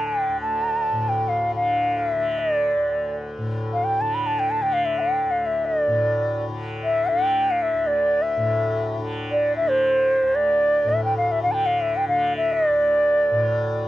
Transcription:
Already playing: tanpura D2 A2 D3
0.07 bansuri G5
0.29 tanpura D2
0.41 bansuri A5
0.91 tanpura A2
1.09 bansuri G5
1.29 bansuri F5
1.54 tanpura D3, bansuri F5
1.98 bansuri F5
2.09 bansuri E5
2.14 tanpura D3
2.39 bansuri D5
2.76 tanpura D2
3.38 tanpura A2
3.73 bansuri F5
3.84 bansuri G5
4.01 tanpura D3, bansuri A5
4.14 bansuri B5
4.27 bansuri A5
4.39 bansuri G5
4.51 bansuri A5
4.61 tanpura D3, bansuri G5
4.73 bansuri F5
4.85 bansuri E5
5.00 bansuri G5
5.25 tanpura D2
5.31 bansuri F5
5.46 bansuri E5
5.65 bansuri D5
5.87 tanpura A2
6.49 tanpura D3
6.84 bansuri E5
7.09 tanpura D3, bansuri G5
7.51 bansuri F5
7.62 bansuri E5
7.74 tanpura D2
7.87 bansuri D5
8.22 bansuri E5
8.37 tanpura A2
8.98 tanpura D3
9.31 bansuri D5
9.56 bansuri E5
9.61 tanpura D3
9.68 bansuri C5
10.22 tanpura D2
10.35 bansuri D5
10.84 tanpura A2
10.89 bansuri E5
11.04 bansuri G5
11.17 bansuri F5
11.28 bansuri E5 F5
11.43 tanpura D3, bansuri F5
11.51 bansuri G5 A5
11.66 bansuri F5
11.81 bansuri E5
11.97 bansuri G5
12.08 tanpura D3, bansuri F5
12.37 bansuri E5
12.53 bansuri D5
12.69 tanpura D2
13.31 tanpura A2

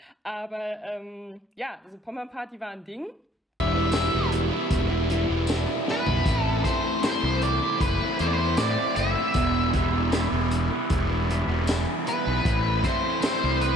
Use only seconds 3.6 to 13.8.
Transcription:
Already playing: fingered electric bass E1, overdriven electric guitar E2 B2 E3 G3 B3 E4, lead electric guitar E5
3.73 overdriven electric guitar E3 G3 B3 E4
3.92 overdriven electric guitar E2 B2 E3 G3 B3 E4, snare, closed hi-hat, tambourine
4.12 fingered electric bass E1, overdriven electric guitar E3 G3 B3 E4
4.32 closed hi-hat
4.50 overdriven electric guitar E3 G3 B3 E4
4.71 fingered electric bass E1, kick, closed hi-hat
4.89 overdriven electric guitar E3 G3 B3 E4
5.09 overdriven electric guitar E3 G3 B3 E4, closed hi-hat
5.27 fingered electric bass E1, overdriven electric guitar E3 G3 B3 E4
5.47 overdriven electric guitar E2 B2 E3 G3 B3 E4, snare, closed hi-hat, tambourine
5.86 overdriven electric guitar E3 G3 B3 E4, snare
5.91 lead electric guitar B4
6.07 fingered electric bass B1, overdriven electric guitar E3 G3 B3 E4, floor tom
6.26 fingered electric bass A1, overdriven electric guitar A2 E3 A3 C4 E4, kick, closed hi-hat
6.43 lead electric guitar A4
6.64 overdriven electric guitar E3 A3 C4 E4, lead electric guitar C5, kick, snare, closed hi-hat
6.84 overdriven electric guitar A3 C4 E4
7.03 overdriven electric guitar A2 E3 A3 C4 E4, lead electric guitar C5, snare, closed hi-hat, tambourine
7.23 fingered electric bass C2, overdriven electric guitar A3 C4 E4
7.42 lead electric guitar D5, closed hi-hat
7.62 overdriven electric guitar A3 C4 E4
7.81 fingered electric bass F#1, lead electric guitar B4, kick, closed hi-hat
8.02 overdriven electric guitar A3 C4 E4
8.19 fingered electric bass E2, overdriven electric guitar E3 A3 C4 E4, lead electric guitar C5, closed hi-hat
8.26 lead electric guitar D5
8.33 lead electric guitar C5
8.38 overdriven electric guitar A3 C4 E4
8.55 overdriven electric guitar A2 E3 A3 C4 E4, fingered electric bass A2, lead electric guitar D5, snare, closed hi-hat, tambourine
8.95 fingered electric bass F#1, overdriven electric guitar E3 A3 C4 E4, lead electric guitar E5, closed hi-hat
9.15 overdriven electric guitar A3 C4 E4
9.33 fingered electric bass E1, overdriven electric guitar E2 B2 E3 G3 B3 E4, kick, closed hi-hat
9.72 overdriven electric guitar E3 G3 B3 E4, kick, closed hi-hat
9.92 overdriven electric guitar E3 G3 B3 E4
10.11 overdriven electric guitar E2 B2 E3 G3 B3 E4, snare, closed hi-hat, tambourine
10.31 fingered electric bass E1, overdriven electric guitar E3 G3 B3 E4
10.51 closed hi-hat
10.70 overdriven electric guitar E3 G3 B3 E4
10.90 fingered electric bass E1, kick, closed hi-hat
11.09 overdriven electric guitar E3 G3 B3 E4
11.29 overdriven electric guitar E3 G3 B3 E4, closed hi-hat
11.47 fingered electric bass E1, overdriven electric guitar G3 B3 E4
11.52 overdriven electric guitar E3
11.67 overdriven electric guitar E2 B2 E3 G3 B3 E4, snare, closed hi-hat, tambourine
12.06 overdriven electric guitar E3 G3 B3 E4, lead electric guitar B4, closed hi-hat
12.26 fingered electric bass B1, overdriven electric guitar E3 G3 B3 E4
12.44 fingered electric bass A1, overdriven electric guitar A2 E3 A3 C4 E4, kick, closed hi-hat
12.84 overdriven electric guitar E3 A3 C4 E4, lead electric guitar C5, kick, snare, closed hi-hat
13.03 overdriven electric guitar A3 C4 E4
13.21 overdriven electric guitar A2 E3 A3 C4, lead electric guitar C5, snare, closed hi-hat, tambourine
13.26 overdriven electric guitar E4
13.43 fingered electric bass C2, overdriven electric guitar A3 C4 E4
13.61 lead electric guitar B4, closed hi-hat

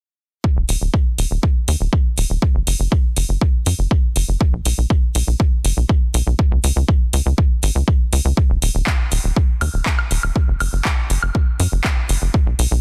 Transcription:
0.44 kick
0.56 analog synth bass D#1
0.69 analog synth bass D#1, open hi-hat
0.81 analog synth bass D#1
0.94 kick
1.18 analog synth bass D#1, open hi-hat
1.31 analog synth bass D#1
1.43 kick
1.68 analog synth bass D#2, open hi-hat
1.80 analog synth bass D#1
1.93 kick
2.18 analog synth bass D#1, open hi-hat
2.30 analog synth bass D#1
2.42 kick
2.55 analog synth bass F#1
2.67 analog synth bass F#1, open hi-hat
2.80 analog synth bass F#1
2.92 kick
3.16 analog synth bass F#1, open hi-hat
3.29 analog synth bass F#1
3.41 kick
3.66 analog synth bass F#2, open hi-hat
3.79 analog synth bass F#1
3.91 kick
4.16 analog synth bass F#1, open hi-hat
4.28 analog synth bass F#1
4.41 kick
4.53 analog synth bass B1
4.65 analog synth bass B1, open hi-hat
4.78 analog synth bass B1
4.90 kick
5.15 analog synth bass B1, open hi-hat
5.27 analog synth bass B1
5.40 kick
5.64 analog synth bass F#1, open hi-hat
5.77 analog synth bass B1
5.89 kick
6.14 analog synth bass B1, open hi-hat
6.27 analog synth bass B1
6.39 kick
6.51 analog synth bass C#2
6.64 analog synth bass C#2, open hi-hat
6.76 analog synth bass C#2
6.88 kick
7.13 analog synth bass C#2, open hi-hat
7.26 analog synth bass C#2
7.38 kick
7.63 analog synth bass G#1, open hi-hat
7.75 analog synth bass C#2
7.88 kick
8.13 analog synth bass C#2, open hi-hat
8.25 analog synth bass C#2
8.37 kick
8.50 analog synth bass D#1
8.62 analog synth bass D#1, open hi-hat
8.75 analog synth bass D#1
8.87 kick, clap
9.12 analog synth bass D#1, open hi-hat
9.24 analog synth bass D#1
9.36 kick
9.61 analog synth bass D#2, open hi-hat, high woodblock
9.74 analog synth bass D#1
9.86 kick, clap
9.99 high woodblock
10.11 analog synth bass D#1, open hi-hat
10.23 analog synth bass D#1, high woodblock
10.36 kick
10.48 analog synth bass F#1
10.60 analog synth bass F#1, open hi-hat, high woodblock
10.73 analog synth bass F#1
10.85 kick, clap
11.10 analog synth bass F#1, open hi-hat
11.22 analog synth bass F#1, high woodblock
11.35 kick
11.60 analog synth bass F#2, open hi-hat
11.72 analog synth bass F#1
11.84 kick, clap
12.09 analog synth bass F#1, open hi-hat
12.22 analog synth bass F#1
12.34 kick
12.46 analog synth bass B1
12.59 analog synth bass B1, open hi-hat
12.71 analog synth bass B1

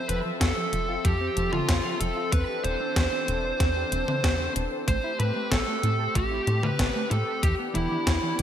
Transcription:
Already playing: analog synth pad F3 C4 A4 E5
0.09 analog synth bass F1, clean electric guitar F3, lead electric guitar B4, closed hi-hat
0.25 clean electric guitar F3
0.41 analog synth bass F2, clean electric guitar F4, lead electric guitar A4, kick, snare, closed hi-hat
0.57 clean electric guitar F3
0.73 analog synth bass F1, clean electric guitar F3, closed hi-hat
0.89 clean electric guitar F4
1.05 analog synth bass F2, clean electric guitar F3, lead electric guitar G4, kick, closed hi-hat
1.21 clean electric guitar C4
1.37 analog synth bass F1, clean electric guitar F3, closed hi-hat
1.53 clean electric guitar F3, lead electric guitar F4, mid tom
1.69 analog synth bass F2, clean electric guitar F4, kick, snare, closed hi-hat
1.85 clean electric guitar F3
2.01 analog synth bass F1, clean electric guitar F3, lead electric guitar A4, closed hi-hat
2.17 clean electric guitar F4
2.32 analog synth bass E2, analog synth pad E3 D4, clean electric guitar C4, lead electric guitar B4, kick, closed hi-hat
2.49 clean electric guitar G4
2.64 analog synth bass E1, clean electric guitar C4, lead electric guitar C5, closed hi-hat
2.80 clean electric guitar C4
2.96 analog synth bass E2, clean electric guitar C5, kick, snare, closed hi-hat
3.12 clean electric guitar C4
3.28 analog synth bass E1, clean electric guitar C4, closed hi-hat
3.44 clean electric guitar C5
3.60 analog synth bass E2, clean electric guitar C4, kick, snare, closed hi-hat
3.76 clean electric guitar G4
3.92 analog synth bass E1, clean electric guitar C4, closed hi-hat
4.08 clean electric guitar C4, mid tom
4.24 analog synth bass E2, clean electric guitar C5, kick, snare, closed hi-hat
4.40 clean electric guitar C4
4.56 analog synth bass E1, clean electric guitar C4, closed hi-hat
4.72 clean electric guitar C5
4.88 analog synth bass A1, analog synth pad A3 C4 G4, clean electric guitar A3, lead electric guitar C5, kick, closed hi-hat
5.04 clean electric guitar E4
5.20 analog synth bass A2, clean electric guitar A3, lead electric guitar B4, closed hi-hat
5.36 clean electric guitar A3
5.52 analog synth bass A1, lead electric guitar A4, clean electric guitar A4, kick, snare, closed hi-hat
5.68 clean electric guitar A3
5.83 analog synth bass A2, clean electric guitar A3, closed hi-hat
6.00 clean electric guitar A4
6.15 analog synth bass A1, clean electric guitar A3, lead electric guitar G4, kick, closed hi-hat
6.31 clean electric guitar E4
6.47 analog synth bass A2, clean electric guitar A3, closed hi-hat
6.63 clean electric guitar A3, lead electric guitar B4, mid tom
6.79 analog synth bass A1, clean electric guitar A4, kick, snare, closed hi-hat
6.95 clean electric guitar A3
7.11 analog synth bass A2, clean electric guitar A3, lead electric guitar A4, closed hi-hat
7.27 clean electric guitar A4
7.43 analog synth bass E2, analog synth pad E3 B3 D4, clean electric guitar E3, lead electric guitar G4, kick, closed hi-hat
7.59 clean electric guitar B3
7.75 analog synth bass E1, clean electric guitar E3, lead electric guitar E4, closed hi-hat
7.91 clean electric guitar E3
8.07 analog synth bass E2, clean electric guitar E4, kick, snare, closed hi-hat
8.23 clean electric guitar E3
8.39 analog synth bass E1, clean electric guitar E3, closed hi-hat

